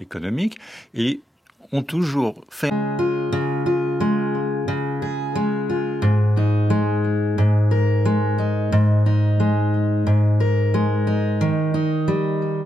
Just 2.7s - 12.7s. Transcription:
Already playing: C#3 G#3 F4 G#4
2.99 F4
3.32 C#3
3.66 F4
4.00 G#3
4.68 C#3
5.02 G#4
5.35 G#3
5.69 F4
6.02 G#2
6.37 D#4
6.70 G#3
7.38 G#2
7.71 A#4
8.05 G#3
8.38 D#4
8.72 G#2
9.06 D#4
9.40 G#3
10.07 G#2
10.40 A#4
10.74 G#3
11.07 D#4
11.41 D#3
11.74 D#4
12.08 G3

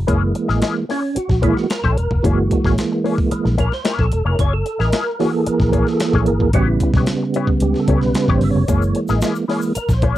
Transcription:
0.07 F#1 E3 G#3 A#3 E4 G#4 C#5, kick, closed hi-hat
0.35 muted clean electric guitar stroke, closed hi-hat
0.48 A1 A#3 E4 G#4 D#5, snare
0.61 A#3 E4 G#4 D#5, snare, closed hi-hat
0.76 muted clean electric guitar stroke
0.89 A#3 C#4 E4 G#4 C#5, snare, open hi-hat
1.02 muted clean electric guitar stroke
1.15 F#4, muted clean electric guitar stroke, muted fingered electric bass stroke, closed hi-hat
1.29 A#1, muted clean electric guitar stroke, kick, snare
1.42 E3 G#3 A#3 E4 G#4 C#5, kick, closed hi-hat
1.56 F#4, muted clean electric guitar stroke, snare
1.70 A#4, muted clean electric guitar stroke, snare, closed hi-hat
1.84 A#1 A#3 E4 G#4 A4 C#5, kick
1.97 E1 A#4, muted clean electric guitar stroke, closed hi-hat
2.11 F1, muted clean electric guitar stroke, kick
2.23 F#1 E3 G#3 A#3 E4 F#4 G#4 C#5, kick, closed hi-hat
2.51 muted clean electric guitar stroke, kick, closed hi-hat
2.65 A1 A#3 E4 G#4 C#5, kick, snare
2.78 snare, closed hi-hat
2.92 muted clean electric guitar stroke
3.04 A#3 E4 G#4 C#5, open hi-hat
3.17 muted clean electric guitar stroke, kick
3.31 E3 G#3 A#3, muted clean electric guitar stroke, muted fingered electric bass stroke, closed hi-hat
3.44 A#1, muted clean electric guitar stroke, snare
3.58 A#3 E4 G#4 A#4 C#5, kick, closed hi-hat
3.71 C5, muted clean electric guitar stroke, snare
3.85 A#3 E4 G#4 A#4 C#5, snare, closed hi-hat
3.99 A#1 A4, kick
4.12 E1, muted clean electric guitar stroke, closed hi-hat
4.25 F1 A#3 E4 G#4 A#4 C#5
4.39 F#1 A#3 E4 G#4 C#5, kick, closed hi-hat
4.53 A4
4.66 muted clean electric guitar stroke, closed hi-hat
4.79 A1 A#3 E4 G#4 A#4 D#5, snare
4.92 A#3 E4 G#4 D#5, snare, closed hi-hat
5.06 muted clean electric guitar stroke
5.19 E3 A#3 E4 F#4 G#4 C#5, snare, open hi-hat
5.33 A4
5.46 A#4, muted clean electric guitar stroke, muted fingered electric bass stroke, closed hi-hat
5.59 A#1, muted clean electric guitar stroke, kick, snare
5.72 A#3 E4 G#4 C#5, kick, closed hi-hat
5.87 A4, muted clean electric guitar stroke, snare
6.00 muted clean electric guitar stroke, snare, closed hi-hat
6.13 A#1 A#3 E4 G#4 C#5, kick
6.26 G1 A#4, closed hi-hat
6.40 G#1, muted clean electric guitar stroke, kick
6.53 A1 C#3 G3 B3 E4 F#4 G4 C#5, kick, closed hi-hat
6.67 E4
6.80 muted clean electric guitar stroke, kick, closed hi-hat
6.94 B1 B3 E4 G4 C#5, kick, snare
7.06 snare, closed hi-hat
7.23 muted clean electric guitar stroke
7.34 B3 E4 G4 C#5, closed hi-hat
7.47 muted clean electric guitar stroke, kick
7.60 C#2 G4, muted clean electric guitar stroke, closed hi-hat
7.74 muted clean electric guitar stroke, snare
7.80 A4
7.88 C#2 B3 E4 G4 C#5, kick, closed hi-hat
7.97 B4
8.01 B1, snare
8.15 muted clean electric guitar stroke, snare, closed hi-hat
8.28 A1 B3 E4 G4 C#5, kick
8.32 C5
8.41 G1 E5, muted clean electric guitar stroke, open hi-hat
8.50 C#5
8.55 F1, muted clean electric guitar stroke
8.68 F#1 E3 G#3 A#3 E4 G#4 C#5, kick, closed hi-hat, shaker
8.82 shaker
8.95 muted clean electric guitar stroke, closed hi-hat
9.08 A1 A#3 E4 G#4 D#5, snare, shaker
9.21 A#3 E4 G#4 D#5, snare, closed hi-hat, shaker
9.35 muted clean electric guitar stroke, shaker
9.48 E3 G#3 A#3 E4 G#4 C#5, snare, open hi-hat
9.62 muted clean electric guitar stroke, shaker
9.75 A#4, muted fingered electric bass stroke, muted clean electric guitar stroke, closed hi-hat, shaker
9.89 A#1, muted clean electric guitar stroke, kick, snare, shaker
9.93 C5
10.02 A#3 E4 G#4 C#5, kick, closed hi-hat
10.10 C#5

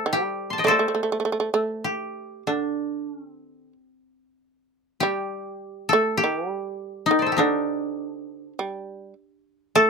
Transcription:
Already playing: A4 C5
0.06 G3
0.13 G4
0.50 A5 C6
0.58 D#5 G5
0.64 A3 C5 D5
0.68 A3 A4
0.79 A3
0.88 A3
0.95 A3
1.03 A3
1.12 A3
1.20 A3
1.25 A3
1.32 A3
1.40 A3
1.54 A3
1.84 G4
2.47 D3 D4
3.12 C#4
3.27 C4
5.00 G3 G4
5.89 A4
5.93 A3
6.17 G4
6.24 D#3
6.51 G3
7.06 D#4
7.11 D#3
7.19 C5 D5
7.26 A4
7.32 G4
7.37 D3 D4 D#4
8.59 G3
9.75 A3 A4

